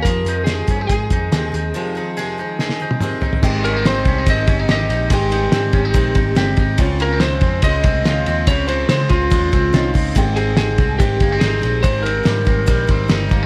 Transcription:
<<
  \new Staff \with { instrumentName = "Lead electric guitar" } { \time 4/4 \key aes \major \tempo 4 = 142 bes'4 aes'4 aes'2~ | aes'2. r4 | r8 bes'8 c''4 ees''4 ees''4 | g'2. r4 |
r8 bes'8 c''4 ees''2 | des''8 c''8 c''8 f'2 r8 | r8 aes'8 aes'4 g'4 aes'4 | c''8 bes'2. r8 | }
  \new Staff \with { instrumentName = "Clean electric guitar" } { \time 4/4 \key aes \major f8 ees'8 aes'8 des'16 ees'16 aes'8 ees'8 c'8 ees'8 | f8 ees'8 aes'8 ees'8 aes'8 ees'8 c'8 ees'8 | aes8 des'16 ees'16 c'8 des'16 ees'16 c'8 des'16 ees'16 g'8 ees'8 | aes8 ees'8 c'8 des'16 ees'16 c'8 ees'8 g'8 ees'8 |
des8 bes16 c'16 aes8 c'8 aes8 c'8 f'8 c'8 | des8 c'8 aes8 c'8 aes8 c'8 f'8 c'8 | aes,8 c'4 c'4 bes16 c'16 ees'8 c'8 | aes,8 c'8 g8 c'8 g8 c'8 ees'8 bes16 c'16 | }
  \new Staff \with { instrumentName = "Twelve-string acoustic guitar" } { \time 4/4 \key aes \major <f, c ees aes c' aes'>8 <ees aes c' aes'>8 <f, c ees aes c' aes'>8 <ees aes c' aes'>8 <ees aes c' aes'>8 <ees aes c' aes'>8 <f, c ees aes c' aes'>8 <ees aes c' aes'>8 | <f, c ees aes c' aes'>8 <ees aes c' aes'>8 <f, c ees aes c' aes'>8 <ees aes c' aes'>8 <ees aes c' aes'>8 <ees aes c' aes'>8 <f, c ees aes c' aes'>8 <ees aes c' aes'>8 | <aes, ees g c' ees'>8 <g c' ees'>8 <ees g c' ees'>8 <g c' ees'>8 <aes, ees g c' ees'>8 <g c'>8 <ees g c' ees'>8 <g c' ees'>8 | <aes, ees g c' ees'>8 <g c' ees'>8 <ees g c' ees'>8 <g c' ees'>8 <aes, ees g c' ees'>8 <g c' ees'>8 <ees g c' ees'>8 <g c' ees'>8 |
<des aes c' f'>8 <aes c' f'>8 <des aes c' f'>8 <aes c' f'>8 <des aes c' f'>8 <aes c' f'>8 <des aes c' f'>8 <aes c' f'>8 | <des aes c' f'>8 <aes c' f'>8 <des aes c' f'>8 <aes c' f'>8 <des aes c' f'>8 <aes c' f'>8 <des aes c' f'>8 <aes c' f'>8 | <aes, ees g c' ees'>8 <g c' ees'>8 <ees g c' ees'>8 <g ees'>8 <aes, ees g c' ees'>8 <g c' ees'>8 <ees g c' ees'>8 <g c' ees'>8 | <aes, ees g c' ees'>8 <g c' ees'>8 <ees g c' ees'>8 <g c' ees'>8 <aes, ees g c' ees'>8 <g c' ees'>8 <ees g c' ees'>8 <g c' ees'>8 | }
  \new Staff \with { instrumentName = "Upright piano" } { \time 4/4 \key aes \major r1 | r1 | <aes c' g'>1~ | <aes c' g'>2. <aes c' g'>4 |
<c' des' f'>1~ | <c' des' f'>2. <c' des' ees'>4 | <aes c' g''>1~ | <aes c' g''>1 | }
  \new Staff \with { instrumentName = "Picked electric bass" } { \clef bass \time 4/4 \key aes \major f,8 f,4 g,8 aes,8 f,8 ees,8 ees,8 | r1 | aes,,4. c,8 aes,,8 g,,8 aes,,8 bes,,8 | aes,,4 aes,8 aes,,8 bes,,8 aes,,8 g,,8 aes,,8 |
des,4. f,8 des,8 c,8 des,8 ees,8 | des,4 des8 des,8 ees,8 des,8 c,8 des,8 | aes,,4. c,8 aes,,8 g,,8 aes,,8 bes,,8 | aes,,4 aes,8 aes,,8 bes,,8 aes,,8 g,,8 aes,,8 | }
  \new DrumStaff \with { instrumentName = "Drums" } \drummode { \time 4/4 <hh bd>8 hh8 <hh sn>8 <hh bd>8 <hh bd>8 <hh bd>8 <hh sn>8 hh8 | r4 r4 sn16 sn8 tommh16 toml8 tomfh16 tomfh16 | <cymc bd>8 cymr8 <cymr sn>8 <bd cymr>8 <bd cymr>8 <bd cymr>8 <cymr sn>8 cymr8 | <bd cymr>8 cymr8 <cymr sn>8 <bd cymr>8 <bd cymr>8 <bd cymr>8 <cymr sn>8 <bd cymr>8 |
<bd cymr>8 cymr8 <cymr sn>8 <bd cymr>8 <bd cymr>8 <bd cymr>8 <cymr sn>8 cymr8 | <bd cymr>8 cymr8 <cymr sn>8 <bd cymr>8 <bd cymr>8 <bd cymr>8 <cymr sn>8 <hho bd cymr>8 | <hhp bd cymr>8 cymr8 <cymr sn>8 <bd cymr>8 <bd cymr>8 <bd cymr>8 <cymr sn>8 cymr8 | <bd cymr>8 cymr8 <cymr sn>8 <bd cymr>8 <bd cymr>8 <bd cymr>8 <cymr sn>8 <bd cymr>8 | }
>>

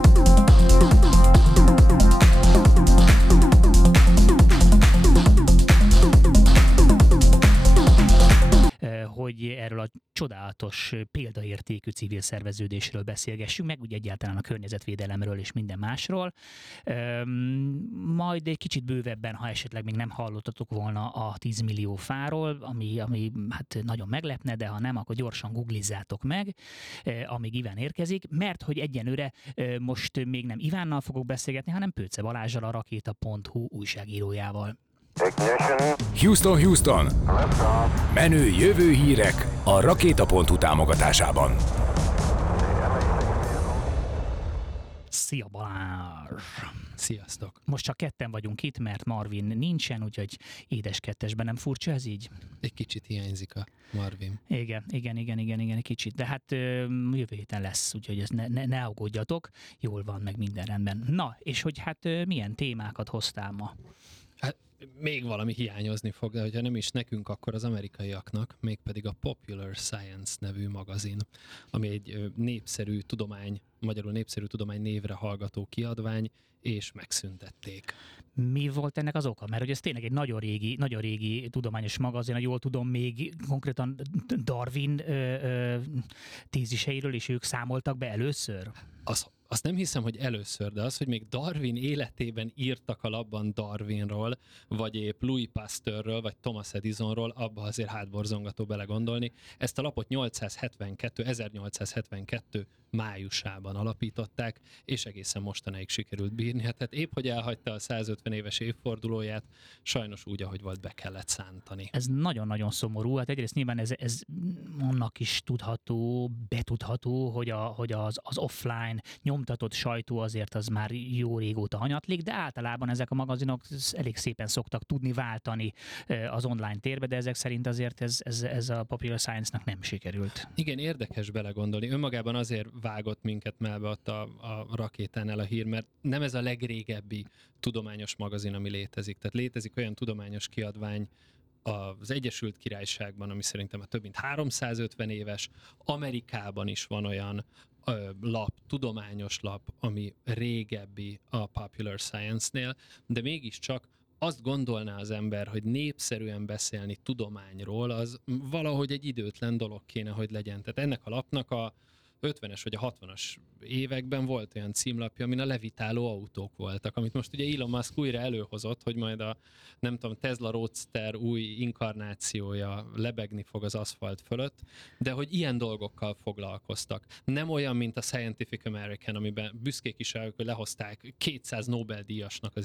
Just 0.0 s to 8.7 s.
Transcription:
<<
  \new Staff \with { instrumentName = "Synth drone" } { \clef bass \time 4/4 \key f \minor \tempo 4 = 138 <f c'>1~ | <f c'>1~ | <f c'>1~ | <f c'>1~ |
<f c'>1 | }
  \new Staff \with { instrumentName = "Synth arpeggio sound" } { \clef bass \time 4/4 \key f \minor f16 r16 f16 aes16 r16 f16 r16 f16 aes16 r16 f16 r16 f'16 ees16 f16 f16 | r16 f16 aes16 r16 f16 r16 f16 aes16 r16 f16 r16 f16 aes16 r16 f16 r16 | f16 aes16 r16 f16 r16 f16 aes16 r16 f16 r16 f16 aes16 r16 f16 r16 f16 | aes16 r16 f16 r16 f16 aes16 r16 f16 r16 f16 aes16 r16 f16 r16 f16 aes16 |
r16 f16 r16 f16 aes16 r16 f16 r16 f16 aes16 r16 f16 r16 f16 aes16 r16 | }
  \new Staff \with { instrumentName = "Sub bass" } { \clef bass \time 4/4 \key f \minor r16 f,,16 f,,16 r8 f,,16 f,,16 r8 f,,16 f,,16 f,,16 r16 f,,16 f,,16 r16 | r16 f,,16 f,,16 r8 f,,16 f,,16 r8 f,,16 f,,16 f,,16 r16 f,,16 f,,16 r16 | r16 f,,16 f,,16 r8 f,,16 f,,16 r8 f,,16 f,,16 f,,16 r16 f,,16 f,,16 r16 | r16 f,,16 f,,16 r8 f,,16 f,,16 r8 f,,16 f,,16 f,,16 r16 f,,16 f,,16 r16 |
r16 f,,16 f,,16 r8 f,,16 f,,16 r8 f,,16 f,,16 f,,16 r16 f,,16 f,,16 r16 | }
  \new DrumStaff \with { instrumentName = "Drums" } \drummode { \time 4/4 <hh bd>16 <hh toml>16 <hh hho>16 hh16 <hh bd sn>16 hh16 <hh hho>16 <hh sn toml>16 <hh bd>16 <hh sn toml>16 <hh hho>16 hh16 <hh bd sn>16 hh16 <hh hho toml>16 <hh toml>16 | <hh bd>16 <hh toml>16 <hh hho>16 hh16 <hc hh bd sn>16 hh16 <hho sn>16 <hh toml>16 <hh bd>16 <hh toml>16 <hh hho>16 <hh sn>16 <hc hh bd sn>16 hh16 <hh hho toml>16 <hh toml>16 | <hh bd>16 <hh toml>16 <hh hho>16 hh16 <hc hh bd sn>16 hh16 <hh hho>16 <hh toml>16 <hh bd>16 <hc hh sn toml>16 <hh hho>16 hh16 <hc hh bd sn>16 hh16 <hh hho toml>16 <hh sn toml>16 | <hh bd>16 <hh toml>16 <hh hho>16 hh16 <hc hh bd sn>16 hh16 <hho sn>16 <hh toml>16 <hh bd>16 <hh toml>16 <hh hho>16 <hh sn>16 <hc hh bd sn>16 hh16 <hh hho toml>16 <hh toml>16 |
<hh bd>16 <hh toml>16 <hh hho>16 hh16 <hc hh bd sn>16 hh16 <hh hho>16 <hh sn toml>16 <hh bd sn>16 <hc hh toml>16 <hho sn>16 <hh sn>16 <hc hh bd>16 hh16 <hh hho sn toml>16 <hh toml>16 | }
>>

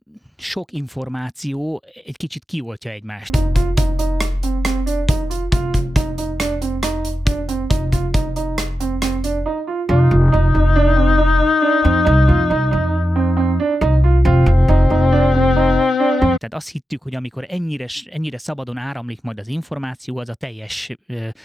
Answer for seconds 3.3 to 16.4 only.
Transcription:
<<
  \new Staff \with { instrumentName = "Grand piano" } { \time 5/4 \key c \minor \tempo 4 = 137 ees'8 f'8 ees'8 ees'4 c'8 c'8 d'8 ees'8 f'8 | f'4 ees'8 ees'8 d'8 c'8 ees'4 d'8 c'8 | ees'8 f'8 ees'8 ees'4 c'8 c'8 d'8 ees'8 f'8 | f'4 ees'8 ees'8 d'8 c'8 ees'4 d'8 c'8 |
ees'8 f'8 ees'8 ees'4 c'8 c'8 d'8 ees'8 f'8 | f'4 ees'8 ees'8 d'8 c'8 ees'4 d'8 c'8 | }
  \new Staff \with { instrumentName = "Alto saxophone" } { \time 5/4 \key c \minor r1 r4 | r1 r4 | r1 r4 | ees'1~ ees'4~ |
ees'1~ ees'8 r8 | c'1~ c'4 | }
  \new Staff \with { instrumentName = "Upright bass" } { \clef bass \time 5/4 \key c \minor f,,1~ f,,4 | f,,1~ f,,4 | f,,1 r4 | f,,8 f,,8 f,,8 f,,2 r4 f,8 |
c,8 f,8 c,8 f,2 r8 c,4 | f,,8 f,,8 f,,8 f,,2 r4 f,8 | }
  \new DrumStaff \with { instrumentName = "Drums" } \drummode { \time 5/4 <hh bd>8 <hh bd>8 <hh bd>8 hh8 <hh ss>8 hh8 <hh ss>8 hh8 <hh bd>8 hh8 | <hh bd>8 <hh bd>8 <hh bd>8 hh8 <hh ss>8 hh8 <hh ss>8 hh8 <hh bd>8 hh8 | <hh bd>8 <hh bd>8 <hh bd>8 hh8 <hh ss>8 hh8 <hh ss>8 hh8 r4 | r4 r4 r4 r4 r4 |
r4 r4 r4 r4 r4 | r4 r4 r4 r4 r4 | }
>>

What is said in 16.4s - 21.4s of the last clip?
Tehát azt hittük, hogy amikor ennyire, ennyire szabadon áramlik majd az információ, az a teljes